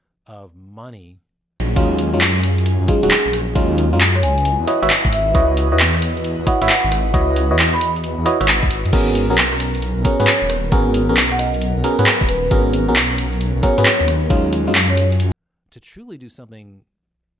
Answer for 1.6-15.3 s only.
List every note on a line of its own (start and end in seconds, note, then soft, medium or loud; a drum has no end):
1.60 1.75 A#1 loud
1.60 4.19 F#3 medium
1.60 4.19 C#4 medium
1.60 4.19 F4 medium
1.60 4.19 G#4 medium
1.76 2.15 D#2 loud
1.76 2.10 F#3 medium
1.76 2.10 G#3 medium
1.76 2.10 C#4 medium
1.76 2.10 D#4 medium
1.76 2.10 F4 loud
1.76 kick loud
1.76 closed hi-hat medium
1.99 open hi-hat loud
2.13 2.78 F#2 loud
2.13 2.19 F#3 medium
2.13 2.19 G#3 medium
2.13 2.19 C#4 medium
2.13 2.19 D#4 medium
2.13 2.19 F4 medium
2.21 clap loud
2.21 closed hi-hat medium
2.36 cross-stick soft
2.43 open hi-hat medium
2.58 closed hi-hat soft
2.66 closed hi-hat medium
2.81 2.87 F#2 loud
2.88 3.01 F#3 medium
2.88 3.01 G#3 medium
2.88 3.01 C#4 medium
2.88 3.01 D#4 medium
2.88 3.01 F4 medium
2.88 3.33 G#4 medium
2.88 kick loud
2.88 open hi-hat loud
3.03 3.10 D#1 medium
3.03 3.13 F#3 medium
3.03 3.13 G#3 medium
3.03 3.13 C#4 medium
3.03 3.13 D#4 medium
3.03 3.13 F#4 loud
3.03 closed hi-hat medium
3.11 clap loud
3.11 closed hi-hat medium
3.26 3.54 A#1 loud
3.33 cross-stick soft
3.33 open hi-hat medium
3.55 3.94 D#2 loud
3.55 3.89 F#3 medium
3.55 3.89 G#3 medium
3.55 3.89 C#4 medium
3.55 3.89 D#4 medium
3.55 3.89 F4 loud
3.55 kick loud
3.55 closed hi-hat medium
3.78 open hi-hat loud
3.93 4.24 F#2 medium
3.93 3.98 F#3 medium
3.93 3.98 G#3 medium
3.93 3.98 C#4 medium
3.93 3.98 D#4 medium
3.93 3.98 F4 medium
4.01 clap loud
4.01 closed hi-hat medium
4.15 4.21 C#5 medium
4.15 cross-stick soft
4.23 4.57 C#2 medium
4.23 8.89 E4 medium
4.23 8.89 F#4 medium
4.23 8.89 B4 loud
4.23 8.89 D#5 medium
4.23 4.32 G#5 medium
4.23 open hi-hat medium
4.38 4.42 G#5 medium
4.38 closed hi-hat soft
4.45 closed hi-hat medium
4.60 4.67 E2 loud
4.67 4.80 E4 medium
4.67 4.80 F#4 medium
4.67 4.80 B4 medium
4.67 4.80 C#5 medium
4.67 4.80 D#5 medium
4.67 open hi-hat loud
4.82 4.89 G#1 medium
4.82 4.93 E4 medium
4.82 4.93 F#4 medium
4.82 4.93 B4 medium
4.82 4.93 C#5 medium
4.82 4.93 E5 loud
4.82 closed hi-hat medium
4.90 clap loud
4.90 closed hi-hat medium
5.05 5.33 G#1 loud
5.05 kick loud
5.13 5.22 E5 medium
5.13 open hi-hat medium
5.27 5.32 E5 medium
5.35 5.73 C#2 loud
5.35 5.68 E4 medium
5.35 5.68 F#4 medium
5.35 5.68 B4 medium
5.35 5.68 C#5 medium
5.35 5.68 D#5 loud
5.35 kick loud
5.35 closed hi-hat medium
5.57 open hi-hat loud
5.72 6.36 E2 loud
5.72 5.78 E4 medium
5.72 5.77 F#4 medium
5.72 5.77 B4 medium
5.72 5.77 C#5 medium
5.72 5.77 D#5 medium
5.80 clap loud
5.80 closed hi-hat medium
5.94 cross-stick soft
6.02 open hi-hat loud
6.17 closed hi-hat soft
6.24 closed hi-hat medium
6.39 6.46 E2 loud
6.47 6.59 E4 medium
6.47 6.59 F#4 medium
6.47 6.59 B4 medium
6.47 6.59 C#5 medium
6.47 6.59 D#5 medium
6.47 6.91 F#5 medium
6.47 kick loud
6.47 open hi-hat loud
6.62 6.68 G#1 medium
6.62 6.72 E4 medium
6.62 6.72 F#4 medium
6.62 6.72 B4 medium
6.62 6.72 C#5 medium
6.62 6.72 E5 loud
6.62 closed hi-hat medium
6.69 clap loud
6.69 closed hi-hat medium
6.84 7.12 G#1 loud
6.92 cross-stick soft
6.92 open hi-hat medium
7.14 7.53 C#2 loud
7.14 7.47 E4 medium
7.14 7.47 F#4 medium
7.14 7.47 B4 medium
7.14 7.47 C#5 medium
7.14 7.47 D#5 loud
7.14 kick loud
7.14 closed hi-hat medium
7.36 open hi-hat loud
7.51 8.15 E2 loud
7.51 7.57 E4 medium
7.51 7.57 F#4 medium
7.51 7.57 B4 medium
7.51 7.57 C#5 medium
7.51 7.57 D#5 medium
7.59 clap loud
7.59 closed hi-hat medium
7.74 7.80 B5 medium
7.74 cross-stick soft
7.81 open hi-hat medium
7.96 closed hi-hat soft
8.04 closed hi-hat medium
8.18 8.25 E2 loud
8.26 8.38 E4 loud
8.26 8.38 F#4 medium
8.26 8.38 B4 medium
8.26 8.38 C#5 medium
8.26 8.38 D#5 loud
8.26 open hi-hat loud
8.40 8.65 G#1 medium
8.40 8.46 E4 medium
8.40 8.46 F#4 medium
8.40 8.46 B4 medium
8.40 8.46 C#5 medium
8.40 8.46 E5 medium
8.40 cross-stick soft
8.40 closed hi-hat medium
8.48 clap loud
8.48 closed hi-hat medium
8.63 8.70 E2 loud
8.63 kick loud
8.70 8.83 G#1 medium
8.70 open hi-hat medium
8.85 8.92 F#2 medium
8.85 closed hi-hat soft
8.93 9.32 G#1 loud
8.93 15.32 F#3 medium
8.93 9.27 B3 medium
8.93 14.04 B3 medium
8.93 15.32 C#4 medium
8.93 9.27 C#4 medium
8.93 9.27 F#4 medium
8.93 9.27 G#4 medium
8.93 9.27 A#4 loud
8.93 14.04 A#4 medium
8.93 kick loud
8.93 closed hi-hat medium
8.93 crash medium
9.15 open hi-hat loud
9.30 9.94 B1 loud
9.30 9.36 B3 medium
9.30 9.36 C#4 medium
9.30 9.36 F#4 medium
9.30 9.36 G#4 medium
9.30 9.36 A#4 medium
9.38 clap loud
9.38 closed hi-hat medium
9.53 cross-stick soft
9.60 open hi-hat loud
9.75 closed hi-hat soft
9.82 closed hi-hat medium
9.97 10.04 B1 loud
10.04 10.17 B3 medium
10.04 10.17 C#4 medium
10.04 10.17 F#4 medium
10.04 10.17 G#4 medium
10.04 10.17 A#4 medium
10.04 10.49 C#5 medium
10.04 kick loud
10.04 open hi-hat loud
10.20 10.26 G#2 medium
10.20 10.30 B3 medium
10.20 10.30 C#4 medium
10.20 10.30 F#4 medium
10.20 10.30 G#4 medium
10.20 10.30 B4 loud
10.20 closed hi-hat medium
10.27 clap loud
10.27 closed hi-hat medium
10.42 10.70 D#1 medium
10.50 cross-stick soft
10.50 open hi-hat loud
10.72 11.11 G#1 loud
10.72 11.06 B3 medium
10.72 11.06 C#4 medium
10.72 11.06 F#4 medium
10.72 11.06 G#4 medium
10.72 11.06 A#4 loud
10.72 kick loud
10.72 closed hi-hat medium
10.94 open hi-hat loud
11.09 11.73 B1 medium
11.09 11.15 B3 medium
11.09 11.15 C#4 medium
11.09 11.15 F#4 medium
11.09 11.15 G#4 medium
11.09 11.15 A#4 medium
11.17 clap loud
11.17 closed hi-hat medium
11.31 11.38 F#5 medium
11.31 cross-stick soft
11.39 11.48 D#5 medium
11.39 open hi-hat medium
11.54 11.59 D#5 medium
11.54 closed hi-hat soft
11.62 closed hi-hat medium
11.76 11.83 B1 loud
11.84 11.97 B3 medium
11.84 11.97 C#4 medium
11.84 11.97 F#4 medium
11.84 11.97 G#4 medium
11.84 11.97 A#4 medium
11.84 open hi-hat loud
11.99 12.05 G#2 medium
11.99 12.09 B3 medium
11.99 12.09 C#4 medium
11.99 12.09 F#4 medium
11.99 12.09 G#4 medium
11.99 12.09 B4 loud
11.99 closed hi-hat medium
12.06 clap loud
12.06 closed hi-hat medium
12.21 12.50 D#1 loud
12.21 kick loud
12.28 12.38 B4 medium
12.28 open hi-hat loud
12.44 12.48 B4 medium
12.51 12.90 G#1 loud
12.51 12.85 B3 medium
12.51 12.85 C#4 medium
12.51 12.85 F#4 medium
12.51 12.85 G#4 medium
12.51 12.85 A#4 loud
12.51 kick loud
12.51 closed hi-hat medium
12.74 open hi-hat loud
12.88 13.53 B1 loud
12.88 12.94 B3 medium
12.88 12.94 C#4 medium
12.88 12.94 F#4 medium
12.88 12.94 G#4 medium
12.88 12.94 A#4 medium
12.96 clap loud
12.96 closed hi-hat medium
13.11 cross-stick soft
13.18 open hi-hat medium
13.33 closed hi-hat soft
13.41 closed hi-hat medium
13.56 13.62 B1 loud
13.63 13.76 B3 medium
13.63 13.76 C#4 medium
13.63 13.76 F#4 medium
13.63 13.76 G#4 medium
13.63 13.76 A#4 medium
13.63 14.08 C#5 medium
13.63 kick loud
13.63 open hi-hat loud
13.78 13.85 G#2 medium
13.78 13.88 B3 medium
13.78 13.88 C#4 medium
13.78 13.88 F#4 medium
13.78 13.88 G#4 medium
13.78 13.88 B4 loud
13.78 closed hi-hat medium
13.85 clap loud
13.85 closed hi-hat medium
14.01 14.29 D#2 loud
14.08 15.32 F4 medium
14.08 15.32 G#4 medium
14.08 cross-stick soft
14.08 open hi-hat medium
14.30 14.69 D#2 loud
14.30 14.64 F#3 medium
14.30 14.64 G#3 medium
14.30 14.64 C#4 medium
14.30 14.64 D#4 medium
14.30 14.64 F4 loud
14.30 kick loud
14.30 closed hi-hat medium
14.53 open hi-hat loud
14.67 15.32 F#2 medium
14.67 14.73 F#3 medium
14.67 14.73 G#3 medium
14.67 14.73 C#4 medium
14.67 14.73 D#4 medium
14.67 14.73 F4 medium
14.75 clap loud
14.75 closed hi-hat medium
14.90 14.96 C#5 medium
14.90 cross-stick soft
14.97 open hi-hat medium
15.12 closed hi-hat soft
15.20 closed hi-hat medium